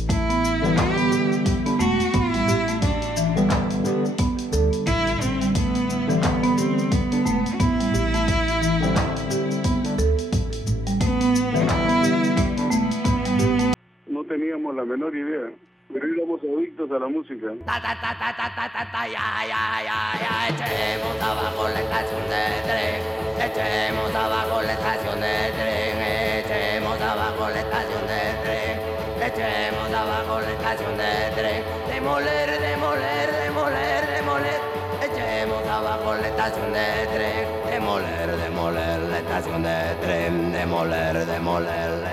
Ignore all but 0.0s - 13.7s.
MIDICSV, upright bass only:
0, 0, Header, 1, 2, 480
1, 0, Start_track
1, 0, Key_signature, 0, "minor"
1, 0, Tempo, 681818
1, 1510, Time_signature, 4, 2, 24, 8
1, 9673, End_track
2, 0, Start_track
2, 0, Title_t, "Upright bass"
2, 0, Program_c, 0, 32
2, 0, Note_on_c, 0, 33, 97
2, 746, Note_off_c, 0, 33, 0
2, 1266, Note_on_c, 0, 28, 80
2, 1371, Note_off_c, 0, 28, 0
2, 1506, Note_on_c, 0, 33, 97
2, 1695, Note_off_c, 0, 33, 0
2, 1745, Note_on_c, 0, 33, 100
2, 2665, Note_off_c, 0, 33, 0
2, 3190, Note_on_c, 0, 38, 94
2, 3294, Note_off_c, 0, 38, 0
2, 3429, Note_on_c, 0, 33, 103
2, 3616, Note_off_c, 0, 33, 0
2, 3671, Note_on_c, 0, 33, 89
2, 4588, Note_off_c, 0, 33, 0
2, 5110, Note_on_c, 0, 28, 85
2, 5213, Note_off_c, 0, 28, 0
2, 5347, Note_on_c, 0, 33, 94
2, 5535, Note_off_c, 0, 33, 0
2, 5593, Note_on_c, 0, 33, 96
2, 6509, Note_off_c, 0, 33, 0
2, 7027, Note_on_c, 0, 38, 98
2, 7132, Note_off_c, 0, 38, 0
2, 7268, Note_on_c, 0, 33, 94
2, 7456, Note_off_c, 0, 33, 0
2, 7509, Note_on_c, 0, 33, 93
2, 8427, Note_off_c, 0, 33, 0
2, 8950, Note_on_c, 0, 28, 76
2, 9054, Note_off_c, 0, 28, 0
2, 9188, Note_on_c, 0, 33, 98
2, 9376, Note_off_c, 0, 33, 0
2, 9430, Note_on_c, 0, 33, 96
2, 9673, Note_off_c, 0, 33, 0
2, 9673, End_track
0, 0, End_of_file